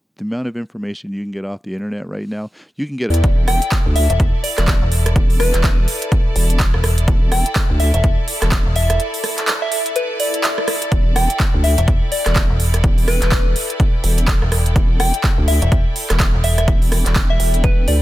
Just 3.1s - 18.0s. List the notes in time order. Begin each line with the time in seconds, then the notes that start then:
Already playing: E2 E4 A4 D5 G5
3.14 closed hi-hat
3.24 E1, kick, closed hi-hat
3.48 G5, cross-stick, open hi-hat
3.62 closed hi-hat
3.72 A5, kick, clap, closed hi-hat
3.86 D2
3.96 E5, open hi-hat
4.10 E1 E5, closed hi-hat
4.20 kick, closed hi-hat
4.43 D5, open hi-hat
4.58 E1, cross-stick, clap, closed hi-hat
4.68 kick, clap, closed hi-hat
4.82 E1
4.92 open hi-hat
5.06 cross-stick, closed hi-hat
5.16 E1, kick, closed hi-hat
5.30 open hi-hat
5.40 B4, cross-stick, open hi-hat
5.54 E1, clap, closed hi-hat
5.64 kick, clap, closed hi-hat
5.88 open hi-hat
6.02 closed hi-hat
6.12 kick, closed hi-hat
6.36 E1, open hi-hat
6.50 closed hi-hat
6.60 kick, clap, closed hi-hat
6.74 E1, cross-stick
6.84 cross-stick, open hi-hat
6.98 closed hi-hat
7.08 E1, kick, closed hi-hat
7.32 G5, cross-stick, open hi-hat
7.46 closed hi-hat
7.56 kick, clap, closed hi-hat
7.70 D2
7.80 E5, open hi-hat
7.94 E1 E5, closed hi-hat
8.04 kick, closed hi-hat
8.28 open hi-hat
8.42 E1, cross-stick, clap, closed hi-hat
8.52 kick, clap, closed hi-hat
8.66 E1
8.76 E5, open hi-hat
8.90 E5, cross-stick, closed hi-hat
9.00 closed hi-hat
9.14 open hi-hat
9.24 cross-stick, open hi-hat
9.38 clap, closed hi-hat
9.48 clap, closed hi-hat
9.62 E5
9.72 open hi-hat
9.86 closed hi-hat
9.96 B4, closed hi-hat, swell
10.20 D5, open hi-hat
10.34 closed hi-hat
10.44 clap, closed hi-hat
10.58 cross-stick
10.68 cross-stick, open hi-hat
10.82 closed hi-hat
10.92 E1, kick, closed hi-hat
11.16 G5, cross-stick, open hi-hat
11.30 closed hi-hat
11.40 G5, kick, clap, closed hi-hat
11.54 D2
11.64 E5, open hi-hat
11.78 E1 E5, closed hi-hat
11.88 kick, closed hi-hat
12.12 D5, open hi-hat
12.26 E1, cross-stick, clap, closed hi-hat
12.36 kick, clap, closed hi-hat
12.50 E1
12.60 open hi-hat
12.74 cross-stick, closed hi-hat
12.84 E1, kick, closed hi-hat
12.98 open hi-hat
13.08 B4, cross-stick, open hi-hat
13.22 E1, clap, closed hi-hat
13.32 kick, clap, closed hi-hat
13.56 open hi-hat
13.70 closed hi-hat
13.80 kick, closed hi-hat
14.04 E1, open hi-hat
14.18 closed hi-hat
14.28 kick, clap, closed hi-hat
14.42 E1, cross-stick
14.52 cross-stick, open hi-hat
14.66 closed hi-hat
14.76 E1, kick, closed hi-hat
15.00 G5, cross-stick, open hi-hat
15.14 closed hi-hat
15.24 kick, clap, closed hi-hat
15.38 D2
15.48 E5, open hi-hat
15.62 E1 E5, closed hi-hat
15.72 kick, closed hi-hat
15.96 open hi-hat
16.10 E1, cross-stick, clap, closed hi-hat
16.20 kick, clap, closed hi-hat
16.34 E1
16.44 E5, open hi-hat
16.58 E5, cross-stick, closed hi-hat
16.68 E1, kick, closed hi-hat
16.82 open hi-hat
16.92 cross-stick, open hi-hat
17.06 E1, clap, closed hi-hat
17.16 kick, clap, closed hi-hat
17.30 E5
17.40 E1, open hi-hat
17.54 closed hi-hat
17.64 B4, kick, closed hi-hat
17.88 D2 D5, open hi-hat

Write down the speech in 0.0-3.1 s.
the amount of information you can get off the internet right now, you can get